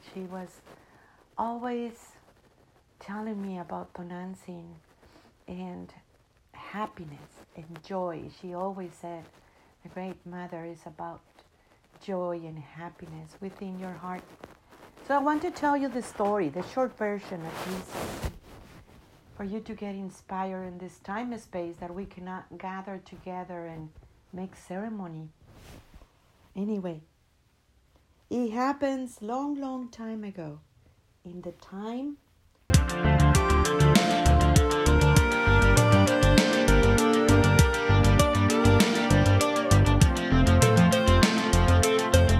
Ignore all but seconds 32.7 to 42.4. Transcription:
<<
  \new Staff \with { instrumentName = "Alto saxophone" } { \time 4/4 \key g \minor \tempo 4 = 99 r4 g'8 a'8 f'4 a'8 bes'8~ | bes'4 d''8 c''4 bes'8 a'8 bes'8~ | bes'8 r8 d''8 bes'4 c''8 d''8. r16 | r4 a'8 c''8 r4 a'8 c''8 | }
  \new Staff \with { instrumentName = "Analog synth pad" } { \time 4/4 \key g \minor << { <f f' c''>1 | <bes g' d''>1~ | <bes g' d''>1 | <a f' c''>1 | } \\ { d'1~ | d'1~ | d'1 | c'1 | } >> }
  \new Staff \with { instrumentName = "Overdriven electric guitar" } { \clef bass \time 4/4 \key g \minor d16 d16 a16 d16 a16 d16 d16 a16 d16 d16 d16 d16 d16 d16 d16 d'16 | g16 g16 d'16 g16 d'16 g16 g16 d'16 g16 g16 g16 g16 d'16 bes16 g16 d'16 | g16 g16 d'16 g16 d'16 g16 g16 d'16 g16 g16 g16 g16 d'16 bes16 g16 d'16 | f16 f16 c'16 f16 c'16 f16 f16 c'16 f16 f16 f16 f16 c'16 a16 f16 c'16 | }
  \new Staff \with { instrumentName = "Analog synth bass" } { \clef bass \time 4/4 \key g \minor r8 d,16 d,16 r16 d,,16 r16 d,16 r8 d,16 d,16 r8 d,,16 d,16 | r8 g,,16 g,,16 r16 g,16 r16 g,,16 r8 g,,16 g,,16 r8 g,,16 g,,16 | r8 g,,16 g,,16 r16 g,16 r16 g,,16 r8 g,,16 g,,16 r8 g,,16 g,,16 | r8 f,,16 f,,16 r16 f,16 r16 f,,16 r8 f,,16 f,,16 r8 f,,16 f,,16 | }
  \new DrumStaff \with { instrumentName = "Drums" } \drummode { \time 4/4 <hh bd>16 hh8 hh16 <hh bd>16 hh16 hh16 hh16 <hh sn>16 hh16 <hh toml>16 hh16 <hh bd>16 hh16 hh16 hh16 | <hh bd>16 hh8 hh16 <hh toml>16 hh16 hh16 hh16 <hh sn>16 hh16 hh16 hh16 hh16 hh16 hh16 hh16 | <hh bd>16 hh8 hh16 <hh bd>16 hh16 hh16 hh16 <hh sn>16 hh16 hh16 hh16 hh16 hh16 hh16 hh16 | <hh bd>16 hh8 hh16 <hh toml>16 hh16 hh16 hh16 <hh sn>16 hh16 hh16 hh16 hh16 hh16 hh16 hh16 | }
>>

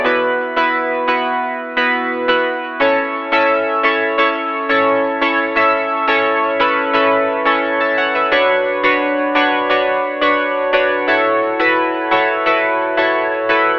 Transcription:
\new Staff \with { instrumentName = "Synth keys" } { \time 4/4 \key a \major \tempo 4 = 87 << { <a' d''>16 r2. r8. | r1 | r2. r16 <e'' a''>16 <cis'' fis''>16 <b' e''>16~ | <b' e''>16 r2. r8. |
r1 | } \\ { <b e' fis' b'>8. <b e' fis' b'>8. <b e' fis' b'>4 <b e' fis' b'>8. <b e' fis' b'>8. | <cis' e' a' cis''>8. <cis' e' a' e''>8. <cis' e' a' cis''>8 <cis' e' a' cis''>8. <cis' e' a' cis''>8. <cis' e' a' cis''>8 | <cis' e' a' e''>8. <cis' e' a' cis''>8. <cis' e' a' b'>8 <cis' e' a' b'>8. <cis' e' a' cis''>8. r8 | <d' fis' b' cis''>8. <d' fis' b' cis''>8. <d' fis' b' cis''>8 <d' fis' b' cis''>8. <d' fis' b' cis''>8. <d' fis' b' cis''>8 |
<e' fis' a' cis''>8. <e' fis' a' b'>8. <e' fis' a' cis''>8 <e' fis' a' b'>8. <e' fis' a' cis''>8. <e' fis' a' b'>8 | } >> }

